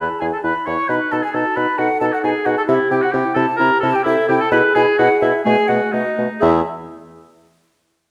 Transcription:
Already playing: B5
0.00 G#4
0.20 E2 E4 G#4 G#5
0.33 A4 A5
0.43 E2 E4 B4 B5
0.66 E2 E4 C#5 C#6
0.89 B2 D#4 B4 B5
1.11 B2 D#4 A4 A5
1.22 G#4 G#5
1.33 B2 D#4 F#4 A4 A5
1.56 B2 D#4 B4 B5
1.78 B2 D#4 F#4 A4 F#5
2.00 B2 D#4 A4 A5
2.12 F#4 F#5
2.23 B2 D#4 G#4 G#5
2.45 B2 D#4 F#4 F#5
2.57 A4 A5
2.67 C3 E4 G4 E5
2.90 C3 E4 G4 G5
3.02 F#4 F#5
3.12 C3 E4 G4 G5
3.34 C3 E4 A4 A5
3.57 C3 E4 G4 A#4 A#5
3.80 C3 E4 A4 A5
3.92 G4 G5
4.03 C3 E4 A4 E5
4.28 C3 E4 G4 G5
4.39 A4 A5
4.51 B2 E4 G#4 B4 B5
4.75 B2 E4 G#4 G#5
4.98 B2 E4 F#4 F#5
5.21 B2 E4 E5
5.44 B2 A3 G#4 G#5
5.68 B2 A3 F#4 F#5
5.92 B2 A3 D#4 F#4 D#5
6.17 B2 A3
6.40 E2 E4 G#4 E5

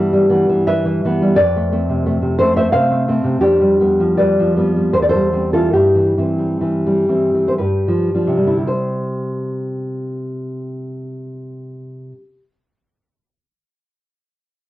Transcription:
Already playing: G2 E3 G3 B3 G4 B4
0.13 G3
0.29 E3 B3
0.49 E3
0.67 G3 B4 E5
0.85 E3
1.05 E3 B3
1.22 G3
1.36 F2 B4 D5
1.56 A3
1.72 A3 C4
1.89 C3
2.06 A3
2.22 C3
2.39 A3 C4 A4 C5
2.56 A3 C5 E5
2.72 C3 C5 F5
2.90 A3
3.08 A3 C4
3.24 C3
3.41 F2 D4 G4
3.61 G3
3.80 G3 B3
4.00 F3
4.17 G3 B4 D5
4.39 F3
4.56 G3 B3
4.76 G3
4.93 E2 C5
5.02 D5
5.09 A4 C5
5.15 G3
5.33 G3 C4
5.53 E3 F4 A4
5.73 G2 E4 G4
5.95 E3
6.18 E3 C4
6.38 G3
6.61 E3
6.86 G3
7.09 E3 C4
7.35 E3
7.48 C5
7.58 G2 G4 B4
7.88 F3
8.15 F3 D4
8.27 C3
8.37 G3
8.43 D3
8.47 E4
8.58 G4
8.67 C5

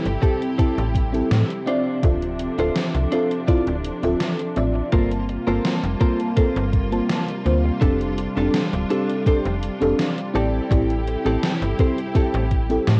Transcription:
Already playing: C3 G3 C4 E4 G4 A4
0.05 G1, closed hi-hat
0.22 C4 E4 G4 A4, kick, closed hi-hat
0.42 closed hi-hat
0.58 C4 E4 G4 A4, kick, closed hi-hat
0.78 A1, closed hi-hat
0.95 kick, closed hi-hat
1.13 C4 E4 G4 A4, muted clean electric guitar stroke, closed hi-hat
1.31 A2, snare, closed hi-hat
1.50 closed hi-hat
1.66 F3 C4 D4 F4 C5 D5 E5, closed hi-hat
2.03 D1 C4 F4 A4 E5, kick, closed hi-hat
2.22 closed hi-hat
2.39 muted clean electric guitar stroke, closed hi-hat
2.58 D1 C4 D4 F4 A4 C5 E5, closed hi-hat
2.76 snare, closed hi-hat
2.95 C2, closed hi-hat
3.12 C4 D4 F4 A4 C5 E5, closed hi-hat
3.31 closed hi-hat
3.47 D1 C4 D4 E4 F4 A4 D5, kick, closed hi-hat
3.67 D1, closed hi-hat
3.84 closed hi-hat
4.03 D1 C4 F4 A4 E5, muted clean electric guitar stroke, closed hi-hat
4.20 snare, closed hi-hat
4.39 closed hi-hat
4.56 A1 C4 F4 D5 E5, closed hi-hat
4.75 muted clean electric guitar stroke
4.92 G1 G3 A#3 C4 F4 A4 A#4 C5 A5, kick, closed hi-hat
5.12 closed hi-hat
5.29 muted clean electric guitar stroke, closed hi-hat
5.47 G1 A#3 C4 F4 A4 A#4 C5 A5, closed hi-hat
5.65 snare, closed hi-hat
5.84 F1, closed hi-hat
6.00 A#3 C4 F4 A4 A#4 C5 A5, kick, closed hi-hat
6.20 closed hi-hat
6.36 A#3 C4 F4 A4 A#4 C5, kick, closed hi-hat
6.56 G1, closed hi-hat
6.73 kick, closed hi-hat
6.91 A#3 C4 F4 A5, muted clean electric guitar stroke, closed hi-hat
7.10 snare, closed hi-hat
7.28 closed hi-hat
7.45 D2 A#3 C4 F4 C5, closed hi-hat
7.65 muted clean electric guitar stroke
7.81 F1 C4 D4 G4 A4, kick, closed hi-hat
8.01 closed hi-hat
8.18 muted clean electric guitar stroke, closed hi-hat
8.36 F1 C4 D4 G4 A4, closed hi-hat
8.54 snare, closed hi-hat
8.73 D1, closed hi-hat
8.90 C4 D4 G4 A4, closed hi-hat
9.09 closed hi-hat
9.25 F1 C4 D4 G4 A4 C5, kick, closed hi-hat
9.45 F1, closed hi-hat
9.63 closed hi-hat
9.80 F1 C4 D4 G4 A4, muted clean electric guitar stroke, closed hi-hat
9.99 snare, closed hi-hat
10.18 closed hi-hat
10.34 A1 C4 E4 G4 A4 D5, closed hi-hat
10.69 A1 C4 E4 G4 A4, kick, closed hi-hat
10.90 closed hi-hat
11.08 muted clean electric guitar stroke, closed hi-hat
11.25 A1 C4 E4 G4 A4, closed hi-hat
11.43 snare, closed hi-hat
11.62 G1, closed hi-hat
11.78 C4 E4 G4 A4 C5, kick, closed hi-hat
11.98 closed hi-hat
12.14 C4 E4 G4 A4, kick, closed hi-hat
12.34 A1, closed hi-hat
12.51 kick, closed hi-hat
12.70 C4 E4 G4 A4, muted clean electric guitar stroke, closed hi-hat
12.87 A2, snare, closed hi-hat

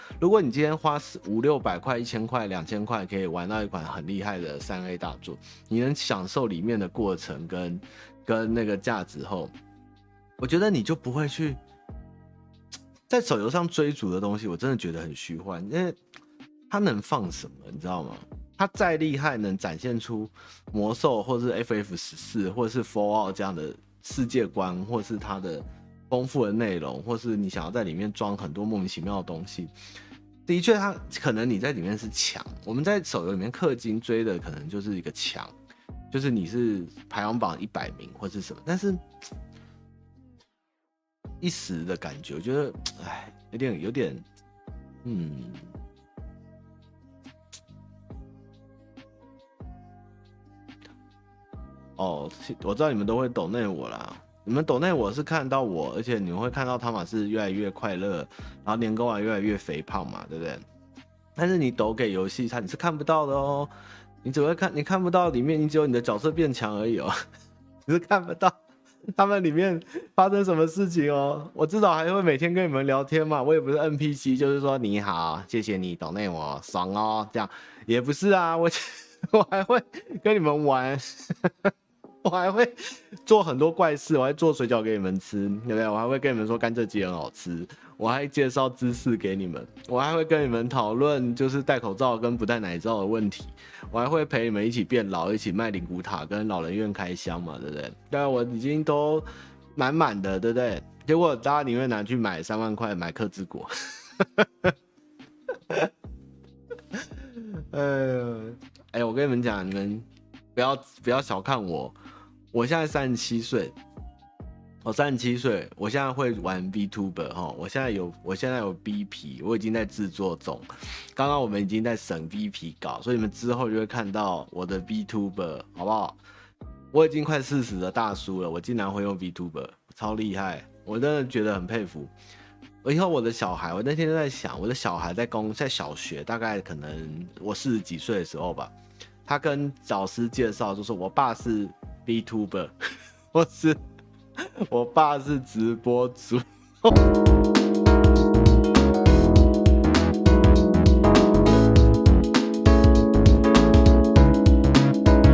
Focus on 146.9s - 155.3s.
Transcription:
Already playing: C#5 E5
146.95 F#1 G#3 D#4 E4 F#4 A#4, kick, closed hi-hat, tambourine
147.15 closed hi-hat
147.26 G#1, kick, closed hi-hat
147.44 closed hi-hat
147.56 snare, clap, closed hi-hat, tambourine
147.75 closed hi-hat
147.86 G#3 D#4 E4 F#4 A#4, kick, closed hi-hat, tambourine
148.04 kick, closed hi-hat
148.16 A#1, closed hi-hat, tambourine
148.34 A#1, closed hi-hat
148.46 kick, closed hi-hat, tambourine
148.64 F#4 A#4, closed hi-hat
148.75 C#2 A#4 C#5, snare, clap, closed hi-hat, tambourine
148.94 D#5 F#5, closed hi-hat
149.06 E1 G#3 D#4 E4 F#4 B4, kick, open hi-hat, tambourine
149.24 closed hi-hat
149.36 kick, closed hi-hat, tambourine
149.54 closed hi-hat
149.66 kick, closed hi-hat
149.84 D#2, closed hi-hat
149.95 E2, snare, clap, closed hi-hat, tambourine
150.14 closed hi-hat
150.26 E2 F#3 D#4 E4 F#4 B4, kick, closed hi-hat, tambourine
150.32 G#3
150.44 E2, kick, closed hi-hat
150.56 E2, closed hi-hat, tambourine
150.74 E2, closed hi-hat
150.86 kick, closed hi-hat, tambourine
151.04 F#1 G#3 D#4 E4 F#4 G#4, closed hi-hat
151.15 F#1, snare, clap, closed hi-hat, tambourine
151.34 F#1, closed hi-hat
151.46 A1 A3 C#4 E4 G#4 A#4, open hi-hat, tambourine
151.53 B4
151.65 closed hi-hat
151.76 kick, closed hi-hat, tambourine
151.94 closed hi-hat
152.06 F#1, kick, closed hi-hat
152.24 closed hi-hat
152.35 snare, clap, closed hi-hat, tambourine
152.54 closed hi-hat
152.65 A3 C#4 E4 G#4 C#5, kick, open hi-hat, tambourine
152.84 kick, closed hi-hat
152.95 G#1, closed hi-hat, tambourine
153.14 G#1, closed hi-hat
153.26 kick, closed hi-hat, tambourine
153.44 A3 C#4 E4 G#4 C#5, closed hi-hat
153.55 A1, snare, clap, closed hi-hat, tambourine
153.74 kick, snare, closed hi-hat
153.86 B1, kick, closed hi-hat, tambourine
154.04 closed hi-hat
154.16 C#2 G#3 C#4 D#4 E4 B4, kick, closed hi-hat, tambourine
154.34 closed hi-hat
154.46 kick, closed hi-hat
154.64 C#2, closed hi-hat
154.75 C#3, snare, clap, closed hi-hat, tambourine
154.94 closed hi-hat
155.06 C#3 G#3 C#4 D#4 E4 B4, kick, closed hi-hat, tambourine
155.24 C#3, kick, closed hi-hat

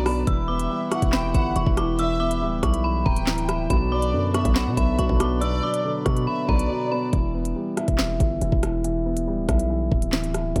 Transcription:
Already playing: B1 B2 D3 F#3 B3 D4 B4 D5
0.06 B3 B5, cross-stick, open hi-hat
0.27 E1 E3 G3 E4 E6, kick, closed hi-hat
0.48 B3 E5 D6
0.59 closed hi-hat
0.70 G3
0.91 E4 F#5 C#6, cross-stick, closed hi-hat
1.02 E1, kick, closed hi-hat
1.12 E3 G5 B5, snare, clap
1.34 G1 F#5 B5, kick, closed hi-hat
1.56 E1 E3 C#6, closed hi-hat
1.66 E1, kick
1.77 E4 D6, cross-stick, closed hi-hat
1.99 E3 E5 E6, closed hi-hat
2.20 B3 D6
2.31 closed hi-hat
2.41 D1 G3
2.63 B1 E4 C#6, kick, cross-stick, closed hi-hat
2.74 closed hi-hat
2.84 E3 B5
3.05 D1 G5 A#5, kick
3.16 closed hi-hat
3.27 E3, snare, clap
3.38 closed hi-hat
3.49 E4 B5, cross-stick, closed hi-hat
3.70 B1 B2 F#3 D4 B4 B5, kick, closed hi-hat
3.91 F#3 D5 D6
4.02 closed hi-hat
4.13 F#2 D3
4.34 B3 E5 C#6, cross-stick, closed hi-hat
4.45 B1, kick, closed hi-hat
4.55 B2 F#5 B5, snare, clap
4.67 B2
4.77 B1 E5 B5, kick, closed hi-hat
4.99 B1 B2 C#6, closed hi-hat
5.09 B1, kick
5.20 B3 D6, cross-stick, closed hi-hat
5.41 B2 D5 E6, closed hi-hat
5.63 F#3 D6
5.74 closed hi-hat
5.84 D3
6.06 B2 B3 C#6, kick, cross-stick, closed hi-hat
6.17 closed hi-hat
6.27 B2 E5 B5
6.49 B1 D5 A#5, kick
6.59 closed hi-hat
6.70 B2
6.91 B3 B5
7.13 E1 E3, kick, closed hi-hat
7.34 B3
7.45 closed hi-hat
7.56 G3
7.77 E4, cross-stick, closed hi-hat
7.88 E1, kick, closed hi-hat
7.98 E3, snare, clap
8.20 G1, kick, closed hi-hat
8.41 E1 E3, closed hi-hat
8.52 E1, kick
8.63 E4, cross-stick, closed hi-hat
8.84 E3, closed hi-hat
9.06 B3
9.17 closed hi-hat
9.27 D1 G3
9.49 B1 E4, kick, cross-stick, closed hi-hat
9.59 closed hi-hat
9.70 E3
9.92 D1, kick
10.02 closed hi-hat
10.12 E3, snare, clap
10.24 closed hi-hat
10.34 E4, cross-stick, closed hi-hat
10.56 B1 B2, kick, closed hi-hat

